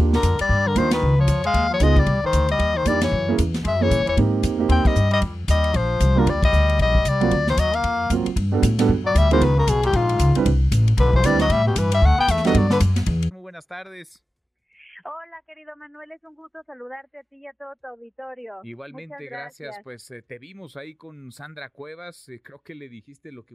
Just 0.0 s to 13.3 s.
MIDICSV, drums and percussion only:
0, 0, Header, 1, 2, 480
1, 0, Start_track
1, 0, Key_signature, -3, "major"
1, 0, Tempo, 261894
1, 1875, Time_signature, 4, 2, 24, 8
1, 15326, Key_signature, 1, "major"
1, 24391, End_track
2, 0, Start_track
2, 0, Title_t, "Drums"
2, 237, Note_on_c, 9, 38, 49
2, 421, Note_off_c, 9, 38, 0
2, 422, Note_on_c, 9, 36, 20
2, 422, Note_on_c, 9, 44, 57
2, 422, Note_on_c, 9, 51, 59
2, 605, Note_off_c, 9, 36, 0
2, 606, Note_off_c, 9, 44, 0
2, 606, Note_off_c, 9, 51, 0
2, 714, Note_on_c, 9, 51, 60
2, 897, Note_off_c, 9, 51, 0
2, 902, Note_on_c, 9, 36, 23
2, 1086, Note_off_c, 9, 36, 0
2, 1382, Note_on_c, 9, 36, 16
2, 1388, Note_on_c, 9, 44, 48
2, 1388, Note_on_c, 9, 51, 55
2, 1565, Note_off_c, 9, 36, 0
2, 1571, Note_off_c, 9, 44, 0
2, 1571, Note_off_c, 9, 51, 0
2, 1670, Note_on_c, 9, 38, 70
2, 1672, Note_on_c, 9, 51, 63
2, 1854, Note_off_c, 9, 38, 0
2, 1856, Note_off_c, 9, 51, 0
2, 2339, Note_on_c, 9, 44, 56
2, 2339, Note_on_c, 9, 51, 63
2, 2342, Note_on_c, 9, 36, 20
2, 2522, Note_off_c, 9, 44, 0
2, 2522, Note_off_c, 9, 51, 0
2, 2525, Note_off_c, 9, 36, 0
2, 2635, Note_on_c, 9, 51, 39
2, 2818, Note_off_c, 9, 51, 0
2, 2822, Note_on_c, 9, 36, 23
2, 2826, Note_on_c, 9, 51, 53
2, 3005, Note_off_c, 9, 36, 0
2, 3009, Note_off_c, 9, 51, 0
2, 3299, Note_on_c, 9, 44, 52
2, 3299, Note_on_c, 9, 51, 57
2, 3302, Note_on_c, 9, 36, 25
2, 3482, Note_off_c, 9, 44, 0
2, 3482, Note_off_c, 9, 51, 0
2, 3486, Note_off_c, 9, 36, 0
2, 3594, Note_on_c, 9, 36, 57
2, 3599, Note_on_c, 9, 51, 41
2, 3778, Note_off_c, 9, 36, 0
2, 3782, Note_off_c, 9, 51, 0
2, 3784, Note_on_c, 9, 36, 20
2, 3784, Note_on_c, 9, 51, 49
2, 3967, Note_off_c, 9, 36, 0
2, 3967, Note_off_c, 9, 51, 0
2, 4268, Note_on_c, 9, 36, 18
2, 4270, Note_on_c, 9, 44, 55
2, 4270, Note_on_c, 9, 51, 55
2, 4451, Note_off_c, 9, 36, 0
2, 4453, Note_off_c, 9, 44, 0
2, 4453, Note_off_c, 9, 51, 0
2, 4555, Note_on_c, 9, 51, 43
2, 4738, Note_off_c, 9, 51, 0
2, 4748, Note_on_c, 9, 36, 15
2, 4754, Note_on_c, 9, 51, 49
2, 4932, Note_off_c, 9, 36, 0
2, 4938, Note_off_c, 9, 51, 0
2, 5232, Note_on_c, 9, 36, 21
2, 5233, Note_on_c, 9, 44, 46
2, 5233, Note_on_c, 9, 51, 51
2, 5415, Note_off_c, 9, 36, 0
2, 5416, Note_off_c, 9, 44, 0
2, 5416, Note_off_c, 9, 51, 0
2, 5522, Note_on_c, 9, 38, 67
2, 5524, Note_on_c, 9, 51, 59
2, 5706, Note_off_c, 9, 38, 0
2, 5707, Note_off_c, 9, 51, 0
2, 6196, Note_on_c, 9, 36, 20
2, 6204, Note_on_c, 9, 44, 59
2, 6204, Note_on_c, 9, 51, 67
2, 6379, Note_off_c, 9, 36, 0
2, 6387, Note_off_c, 9, 44, 0
2, 6387, Note_off_c, 9, 51, 0
2, 6491, Note_on_c, 9, 38, 46
2, 6493, Note_on_c, 9, 51, 40
2, 6674, Note_off_c, 9, 38, 0
2, 6676, Note_off_c, 9, 51, 0
2, 6680, Note_on_c, 9, 36, 20
2, 6683, Note_on_c, 9, 51, 49
2, 6863, Note_off_c, 9, 36, 0
2, 6866, Note_off_c, 9, 51, 0
2, 7161, Note_on_c, 9, 36, 19
2, 7171, Note_on_c, 9, 44, 51
2, 7171, Note_on_c, 9, 51, 53
2, 7345, Note_off_c, 9, 36, 0
2, 7354, Note_off_c, 9, 44, 0
2, 7354, Note_off_c, 9, 51, 0
2, 7460, Note_on_c, 9, 51, 38
2, 7642, Note_on_c, 9, 36, 23
2, 7643, Note_off_c, 9, 51, 0
2, 7650, Note_on_c, 9, 51, 51
2, 7825, Note_off_c, 9, 36, 0
2, 7833, Note_off_c, 9, 51, 0
2, 8121, Note_on_c, 9, 36, 22
2, 8124, Note_on_c, 9, 44, 56
2, 8124, Note_on_c, 9, 51, 61
2, 8304, Note_off_c, 9, 36, 0
2, 8308, Note_off_c, 9, 44, 0
2, 8308, Note_off_c, 9, 51, 0
2, 8598, Note_on_c, 9, 36, 23
2, 8604, Note_on_c, 9, 51, 52
2, 8782, Note_off_c, 9, 36, 0
2, 8787, Note_off_c, 9, 51, 0
2, 8890, Note_on_c, 9, 36, 73
2, 8896, Note_on_c, 9, 51, 65
2, 9073, Note_off_c, 9, 36, 0
2, 9079, Note_off_c, 9, 51, 0
2, 9083, Note_on_c, 9, 44, 48
2, 9266, Note_off_c, 9, 44, 0
2, 9364, Note_on_c, 9, 51, 39
2, 9547, Note_off_c, 9, 51, 0
2, 9559, Note_on_c, 9, 36, 20
2, 9560, Note_on_c, 9, 51, 59
2, 9742, Note_off_c, 9, 36, 0
2, 9743, Note_off_c, 9, 51, 0
2, 10040, Note_on_c, 9, 36, 19
2, 10043, Note_on_c, 9, 44, 61
2, 10043, Note_on_c, 9, 51, 60
2, 10223, Note_off_c, 9, 36, 0
2, 10227, Note_off_c, 9, 44, 0
2, 10227, Note_off_c, 9, 51, 0
2, 10335, Note_on_c, 9, 51, 41
2, 10518, Note_off_c, 9, 51, 0
2, 10518, Note_on_c, 9, 36, 18
2, 10522, Note_on_c, 9, 51, 51
2, 10702, Note_off_c, 9, 36, 0
2, 10705, Note_off_c, 9, 51, 0
2, 11002, Note_on_c, 9, 36, 21
2, 11004, Note_on_c, 9, 44, 56
2, 11004, Note_on_c, 9, 51, 53
2, 11186, Note_off_c, 9, 36, 0
2, 11187, Note_off_c, 9, 44, 0
2, 11187, Note_off_c, 9, 51, 0
2, 11484, Note_on_c, 9, 36, 18
2, 11489, Note_on_c, 9, 51, 53
2, 11668, Note_off_c, 9, 36, 0
2, 11672, Note_off_c, 9, 51, 0
2, 11778, Note_on_c, 9, 36, 74
2, 11789, Note_on_c, 9, 51, 69
2, 11961, Note_off_c, 9, 36, 0
2, 11972, Note_on_c, 9, 44, 49
2, 11973, Note_off_c, 9, 51, 0
2, 12155, Note_off_c, 9, 44, 0
2, 12269, Note_on_c, 9, 51, 40
2, 12443, Note_on_c, 9, 36, 24
2, 12448, Note_off_c, 9, 51, 0
2, 12448, Note_on_c, 9, 51, 50
2, 12626, Note_off_c, 9, 36, 0
2, 12631, Note_off_c, 9, 51, 0
2, 12732, Note_on_c, 9, 36, 39
2, 12916, Note_off_c, 9, 36, 0
2, 12921, Note_on_c, 9, 36, 17
2, 12924, Note_on_c, 9, 44, 48
2, 12924, Note_on_c, 9, 51, 63
2, 13104, Note_off_c, 9, 36, 0
2, 13107, Note_off_c, 9, 44, 0
2, 13107, Note_off_c, 9, 51, 0
2, 13217, Note_on_c, 9, 51, 39
2, 13400, Note_off_c, 9, 51, 0
2, 13401, Note_on_c, 9, 36, 17
2, 13403, Note_on_c, 9, 51, 47
2, 13584, Note_off_c, 9, 36, 0
2, 13586, Note_off_c, 9, 51, 0
2, 13694, Note_on_c, 9, 38, 45
2, 13877, Note_off_c, 9, 38, 0
2, 13880, Note_on_c, 9, 36, 25
2, 13882, Note_on_c, 9, 44, 54
2, 13882, Note_on_c, 9, 51, 65
2, 14063, Note_off_c, 9, 36, 0
2, 14066, Note_off_c, 9, 44, 0
2, 14066, Note_off_c, 9, 51, 0
2, 14175, Note_on_c, 9, 51, 42
2, 14358, Note_off_c, 9, 51, 0
2, 14360, Note_on_c, 9, 36, 17
2, 14363, Note_on_c, 9, 51, 47
2, 14543, Note_off_c, 9, 36, 0
2, 14546, Note_off_c, 9, 51, 0
2, 14841, Note_on_c, 9, 36, 16
2, 14847, Note_on_c, 9, 44, 48
2, 14847, Note_on_c, 9, 51, 57
2, 15025, Note_off_c, 9, 36, 0
2, 15030, Note_off_c, 9, 44, 0
2, 15030, Note_off_c, 9, 51, 0
2, 15139, Note_on_c, 9, 51, 41
2, 15323, Note_off_c, 9, 51, 0
2, 15323, Note_on_c, 9, 36, 26
2, 15333, Note_on_c, 9, 51, 59
2, 15506, Note_off_c, 9, 36, 0
2, 15517, Note_off_c, 9, 51, 0
2, 15806, Note_on_c, 9, 36, 27
2, 15818, Note_on_c, 9, 44, 61
2, 15818, Note_on_c, 9, 51, 73
2, 15989, Note_off_c, 9, 36, 0
2, 16001, Note_off_c, 9, 44, 0
2, 16001, Note_off_c, 9, 51, 0
2, 16105, Note_on_c, 9, 38, 46
2, 16106, Note_on_c, 9, 51, 67
2, 16287, Note_on_c, 9, 36, 20
2, 16288, Note_off_c, 9, 38, 0
2, 16290, Note_off_c, 9, 51, 0
2, 16470, Note_off_c, 9, 36, 0
2, 16768, Note_on_c, 9, 36, 16
2, 16780, Note_on_c, 9, 44, 52
2, 16780, Note_on_c, 9, 51, 64
2, 16952, Note_off_c, 9, 36, 0
2, 16963, Note_off_c, 9, 44, 0
2, 16963, Note_off_c, 9, 51, 0
2, 17063, Note_on_c, 9, 51, 46
2, 17246, Note_off_c, 9, 51, 0
2, 17247, Note_on_c, 9, 36, 21
2, 17254, Note_on_c, 9, 51, 58
2, 17430, Note_off_c, 9, 36, 0
2, 17437, Note_off_c, 9, 51, 0
2, 17727, Note_on_c, 9, 36, 20
2, 17733, Note_on_c, 9, 44, 60
2, 17733, Note_on_c, 9, 51, 70
2, 17910, Note_off_c, 9, 36, 0
2, 17916, Note_off_c, 9, 44, 0
2, 17916, Note_off_c, 9, 51, 0
2, 18021, Note_on_c, 9, 51, 52
2, 18205, Note_off_c, 9, 51, 0
2, 18205, Note_on_c, 9, 36, 26
2, 18206, Note_on_c, 9, 51, 56
2, 18388, Note_off_c, 9, 36, 0
2, 18389, Note_off_c, 9, 51, 0
2, 18497, Note_on_c, 9, 51, 45
2, 18680, Note_off_c, 9, 51, 0
2, 18681, Note_on_c, 9, 36, 19
2, 18684, Note_on_c, 9, 44, 59
2, 18684, Note_on_c, 9, 51, 64
2, 18865, Note_off_c, 9, 36, 0
2, 18867, Note_off_c, 9, 44, 0
2, 18867, Note_off_c, 9, 51, 0
2, 18972, Note_on_c, 9, 51, 48
2, 19155, Note_off_c, 9, 51, 0
2, 19163, Note_on_c, 9, 36, 18
2, 19165, Note_on_c, 9, 51, 64
2, 19346, Note_off_c, 9, 36, 0
2, 19349, Note_off_c, 9, 51, 0
2, 19638, Note_on_c, 9, 36, 21
2, 19644, Note_on_c, 9, 44, 57
2, 19644, Note_on_c, 9, 51, 68
2, 19822, Note_off_c, 9, 36, 0
2, 19827, Note_off_c, 9, 44, 0
2, 19827, Note_off_c, 9, 51, 0
2, 19934, Note_on_c, 9, 51, 45
2, 20115, Note_on_c, 9, 36, 23
2, 20117, Note_off_c, 9, 51, 0
2, 20117, Note_on_c, 9, 51, 64
2, 20299, Note_off_c, 9, 36, 0
2, 20301, Note_off_c, 9, 51, 0
2, 20404, Note_on_c, 9, 36, 46
2, 20587, Note_off_c, 9, 36, 0
2, 20592, Note_on_c, 9, 36, 22
2, 20593, Note_on_c, 9, 44, 57
2, 20593, Note_on_c, 9, 51, 73
2, 20775, Note_off_c, 9, 36, 0
2, 20776, Note_off_c, 9, 44, 0
2, 20776, Note_off_c, 9, 51, 0
2, 20881, Note_on_c, 9, 38, 35
2, 20882, Note_on_c, 9, 51, 49
2, 21064, Note_off_c, 9, 38, 0
2, 21066, Note_off_c, 9, 51, 0
2, 21068, Note_on_c, 9, 36, 25
2, 21071, Note_on_c, 9, 51, 59
2, 21251, Note_off_c, 9, 36, 0
2, 21254, Note_off_c, 9, 51, 0
2, 21550, Note_on_c, 9, 36, 21
2, 21550, Note_on_c, 9, 44, 56
2, 21550, Note_on_c, 9, 51, 66
2, 21733, Note_off_c, 9, 36, 0
2, 21733, Note_off_c, 9, 44, 0
2, 21733, Note_off_c, 9, 51, 0
2, 21840, Note_on_c, 9, 51, 68
2, 22023, Note_off_c, 9, 51, 0
2, 22028, Note_on_c, 9, 36, 20
2, 22211, Note_off_c, 9, 36, 0
2, 22509, Note_on_c, 9, 36, 22
2, 22512, Note_on_c, 9, 44, 54
2, 22512, Note_on_c, 9, 51, 68
2, 22669, Note_on_c, 9, 38, 30
2, 22692, Note_off_c, 9, 36, 0
2, 22695, Note_off_c, 9, 44, 0
2, 22695, Note_off_c, 9, 51, 0
2, 22810, Note_on_c, 9, 51, 46
2, 22831, Note_off_c, 9, 38, 0
2, 22831, Note_on_c, 9, 38, 46
2, 22990, Note_on_c, 9, 36, 23
2, 22993, Note_off_c, 9, 51, 0
2, 22993, Note_on_c, 9, 51, 63
2, 23014, Note_off_c, 9, 38, 0
2, 23173, Note_off_c, 9, 36, 0
2, 23177, Note_off_c, 9, 51, 0
2, 23278, Note_on_c, 9, 38, 59
2, 23462, Note_off_c, 9, 38, 0
2, 23467, Note_on_c, 9, 36, 19
2, 23467, Note_on_c, 9, 44, 53
2, 23467, Note_on_c, 9, 51, 75
2, 23650, Note_off_c, 9, 36, 0
2, 23650, Note_off_c, 9, 44, 0
2, 23650, Note_off_c, 9, 51, 0
2, 23753, Note_on_c, 9, 38, 41
2, 23755, Note_on_c, 9, 51, 50
2, 23936, Note_off_c, 9, 38, 0
2, 23938, Note_off_c, 9, 51, 0
2, 23941, Note_on_c, 9, 51, 65
2, 23946, Note_on_c, 9, 36, 26
2, 24125, Note_off_c, 9, 51, 0
2, 24129, Note_off_c, 9, 36, 0
2, 24238, Note_on_c, 9, 51, 44
2, 24391, Note_off_c, 9, 51, 0
2, 24391, End_track
0, 0, End_of_file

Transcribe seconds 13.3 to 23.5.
Muy buenas tardes. Hola, querido Manuel, es un gusto saludarte a ti y a todo tu auditorio. Igualmente, gracias. Pues eh, te vimos ahí con Sandra Cuevas, eh, creo que le dijiste lo que